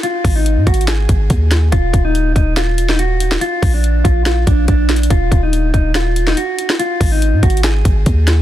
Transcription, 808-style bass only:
\new Staff \with { instrumentName = "808-style bass" } { \clef bass \time 4/4 \key ees \minor \tempo 4 = 142 r8 aes,,8. aes,16 aes,,4 aes,,8 ees,4 | ees,,8 ees,,4 ees,,2~ ees,,8 | r8 bes,,4 bes,,4 bes,,8 bes,,4 | ees,,8 ees,,4 ees,,4. r4 |
r8 aes,,8. aes,16 aes,,4 aes,,8 ees,4 | }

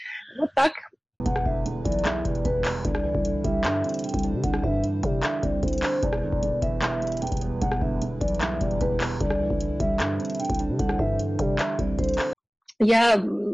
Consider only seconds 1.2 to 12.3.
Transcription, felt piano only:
\new Staff \with { instrumentName = "Felt piano" } { \clef bass \time 4/4 \key c \lydian \tempo 4 = 151 <e, g b>8 d8 e,8 e8 e,8 g8 e,8 b8 | d8 e8 d8 g8 d8 c'8 d8 d'8 | d8 e8 d8 g8 d8 c'8 d8 d'8 | e,8 d8 e,8 e8 e,8 g8 e,8 b8 |
e,8 d8 e,8 e8 e,8 g8 e,8 b8 | d8 e8 d8 g8 d8 c'8 d8 d'8 | d8 e8 d8 g8 d8 c'8 d8 d'8 | }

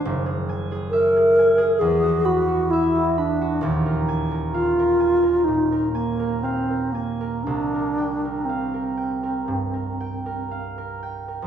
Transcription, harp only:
\new Staff \with { instrumentName = "Harp" } { \time 4/4 \key c \minor \tempo 4 = 64 <ges,, aes''>16 aes'16 aes''16 aes'16 fes''16 aes'16 aes''16 aes'16 e,16 fis'16 b''16 fis'16 e''16 fis'16 b''16 fis'16 | <ees,, ees,>16 bes'16 aes''16 bes'16 f''16 bes'16 aes''16 bes'16 bes,16 bes'16 aes''16 bes'16 f''16 bes'16 aes''16 bes'16 | c,16 bes'16 g''16 bes'16 f''16 bes'16 g''16 bes'16 g,16 bes'16 g''16 bes'16 f''16 bes'16 g''16 bes'16 | }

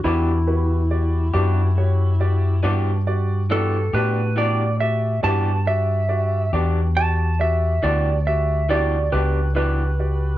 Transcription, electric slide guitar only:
\new Staff \with { instrumentName = "Electric slide guitar" } { \time 12/8 \key e \dorian \tempo 4. = 46 e'2. r4 a'8 b'8 d''8 e''8 | a''8 e''4 r8 a''8 e''8 d''8 e''8 d''8 b'8 b'4 | }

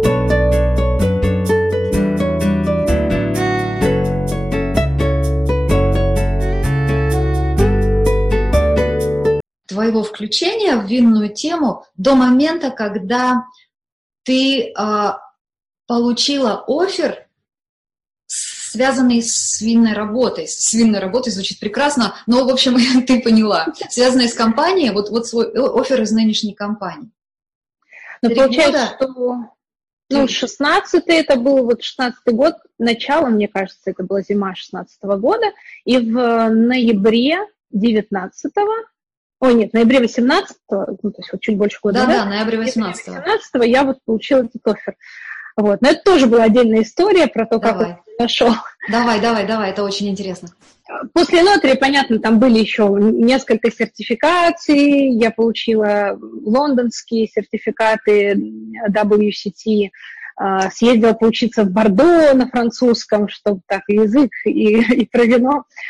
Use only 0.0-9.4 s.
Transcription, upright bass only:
\new Staff \with { instrumentName = "Upright bass" } { \clef bass \time 4/4 \key fis \phrygian \tempo 4 = 127 b,,2 fis,8 fis,4. | e,2 d,8 a,,4. | fis,,2 cis,2 | fis,,2 cis,2 |
g,,2 d,2 | }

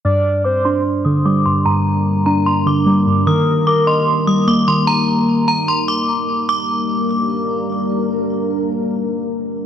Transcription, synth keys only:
\new Staff \with { instrumentName = "Synth keys" } { \clef bass \time 4/4 \key g \minor \tempo 4 = 149 g,4. d'4 d8 g8 g,8 | g,4. d'4 d8 g8 g,8 | ees4. ees''4 g8 bes8 ees8~ | ees2 r2 |
r1 | r1 | }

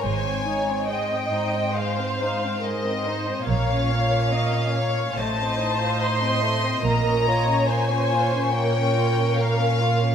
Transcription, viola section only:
\new Staff \with { instrumentName = "Viola section" } { \time 4/4 \key bes \dorian \tempo 4 = 71 c''8 des''8 ees''4 c''4 bes'8 c''8 | des''4 ees''8 des''8 c''2 | bes'8 des''8 c''4 bes'2 | }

